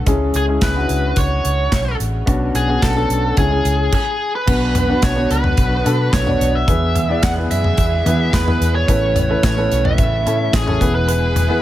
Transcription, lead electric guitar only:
0.36 0.44 G#4 medium
0.63 1.19 B4 medium
1.18 1.96 C#5 medium
2.56 2.81 G#4 medium
2.83 3.38 A4 medium
3.38 3.93 G#4 medium
3.95 4.32 G#4 medium
4.35 5.04 B4 medium
5.04 5.31 C#5 medium
5.32 6.13 B4 medium
6.14 6.56 C#5 medium
6.55 7.23 E5 medium
7.23 7.31 F#5 medium
7.51 8.36 E5 medium
8.34 8.75 B4 medium
8.75 9.43 C#5 medium
9.44 9.82 C#5 medium
9.86 10.56 E5 medium
10.54 10.92 G#4 medium
10.95 11.07 B4 medium
11.09 11.62 B4 medium

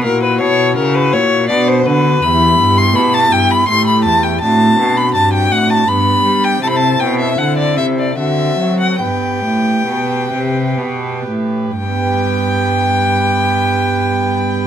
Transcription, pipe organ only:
0.01 0.37 A#2 soft
0.01 1.45 E4 soft
0.01 1.46 F#4 soft
0.41 0.74 B2 soft
0.77 1.10 C#3 soft
1.14 1.47 A#2 soft
1.46 2.17 B3 soft
1.46 2.19 D4 soft
1.46 2.20 F#4 soft
1.51 1.83 B2 soft
1.87 2.20 D3 soft
2.19 3.63 B3 soft
2.19 3.64 E4 soft
2.19 3.65 G4 soft
2.24 2.56 E2 soft
2.60 2.93 G2 soft
2.96 3.29 B2 soft
3.33 3.66 G2 soft
3.65 4.38 A3 soft
3.65 4.39 E4 soft
3.65 4.39 G4 soft
3.70 4.02 A2 medium
4.06 4.39 E2 soft
4.38 5.82 C4 soft
4.38 5.83 D4 soft
4.38 5.84 F#4 soft
4.43 4.75 A2 soft
4.79 5.12 B2 soft
5.15 5.48 G2 soft
5.52 5.85 A2 soft
5.84 6.58 B3 soft
5.84 6.59 D4 soft
5.84 6.59 G4 soft
5.88 6.21 G2 soft
6.25 6.59 G3 soft
6.58 8.11 C4 soft
6.58 8.12 E4 soft
6.58 8.13 A4 soft
6.63 6.96 C3 soft
7.01 7.35 B2 soft
7.38 7.74 D3 soft
7.78 8.13 C3 soft
8.13 8.95 C4 soft
8.13 8.96 F#4 soft
8.13 8.97 A4 soft
8.18 8.54 D3 soft
8.58 8.96 F#3 soft
8.95 9.39 B3 soft
8.95 11.71 G4 soft
8.95 11.72 B4 soft
9.00 9.39 G2 soft
9.43 9.83 A2 soft
9.87 10.29 B2 soft
10.32 10.75 C3 soft
10.79 11.23 B2 soft
11.28 11.72 A2 soft
11.76 14.67 G3 soft
11.83 14.67 B3 soft
11.90 14.67 G4 soft
11.97 14.67 B4 soft
12.04 14.67 G5 soft

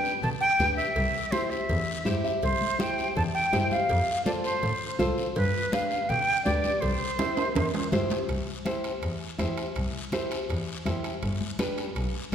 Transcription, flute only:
0.00 0.20 G5 loud
0.23 0.29 A5 loud
0.41 0.75 G5 loud
0.77 1.33 E5 medium
1.31 1.51 C5 medium
1.50 2.06 E5 medium
2.43 2.82 C5 medium
2.80 3.16 G5 loud
3.16 3.22 A5 loud
3.34 3.68 G5 loud
3.71 4.22 F5 medium
4.26 4.32 D5 medium
4.44 4.95 C5 medium
5.36 5.75 B4 loud
5.73 6.11 F5 loud
6.09 6.44 G5 loud
6.45 6.82 D5 medium
6.81 7.92 C5 medium

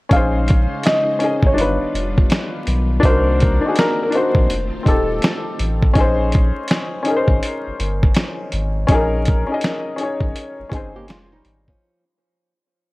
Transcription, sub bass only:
0.11 0.67 A#1 loud
1.43 1.55 G#1 medium
1.57 1.78 G1 loud
1.81 1.86 F1 soft
1.94 2.27 F1 loud
2.67 3.00 B1 medium
3.04 3.59 C2 loud
4.35 4.47 A#1 medium
4.50 4.71 F1 loud
4.74 4.79 D#1 soft
4.86 5.19 D#1 loud
5.59 5.92 A1 loud
5.96 6.52 A#1 loud
7.28 7.40 G#1 medium
7.67 7.72 G1 soft
7.80 8.12 G1 loud
8.53 8.85 G#1 medium
8.89 9.45 A#1 loud
10.21 10.33 G#1 medium
10.59 10.64 G1 soft
10.72 11.10 G1 medium
11.09 11.42 F1 loud
11.45 11.78 G#1 medium

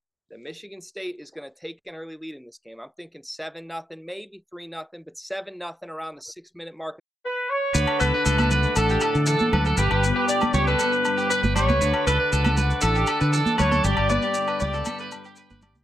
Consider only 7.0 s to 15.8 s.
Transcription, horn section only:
7.26 7.48 B4 medium
7.49 8.00 C#5 loud
8.01 8.72 B4 loud
8.76 9.23 A4 medium
9.28 9.75 A4 medium
9.77 10.28 B4 medium
10.28 10.52 D5 medium
10.54 10.66 C#5 loud
10.67 11.27 B4 loud
11.30 11.41 B4 medium
11.55 12.03 C#5 loud
12.07 12.53 B4 medium
12.81 13.30 A4 medium
13.34 13.58 A4 medium
13.59 13.83 C#5 loud
13.84 14.09 D5 loud
14.10 14.58 D5 loud
14.60 15.08 D5 medium

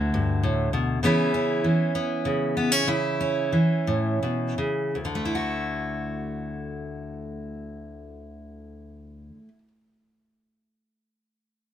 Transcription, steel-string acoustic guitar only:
0.00 0.13 D2 medium
0.00 1.03 D3 medium
0.00 0.17 A3 medium
0.00 1.05 E4 soft
0.00 1.00 F#4 medium
0.14 0.43 G2 medium
0.43 0.73 A2 medium
0.73 1.02 B2 medium
1.03 1.63 C#3 medium
1.03 1.64 E3 medium
1.03 1.95 B3 medium
1.03 1.34 C#4 medium
1.03 2.87 E4 medium
1.34 2.56 C#4 soft
1.64 3.52 E3 soft
1.95 2.56 B3 medium
2.25 2.84 C#3 medium
2.57 2.72 B3 soft
2.72 2.88 C#4 soft
2.87 3.53 C#3 medium
2.87 5.24 E4 medium
3.21 4.91 C#4 soft
3.52 4.90 E3 soft
3.87 4.22 A2 medium
4.23 4.58 B2 soft
4.58 4.95 C#3 soft
4.95 9.28 D2 soft
5.05 9.38 D3 soft
5.15 9.48 A3 soft
5.25 9.58 E4 soft
5.35 9.68 F#4 soft

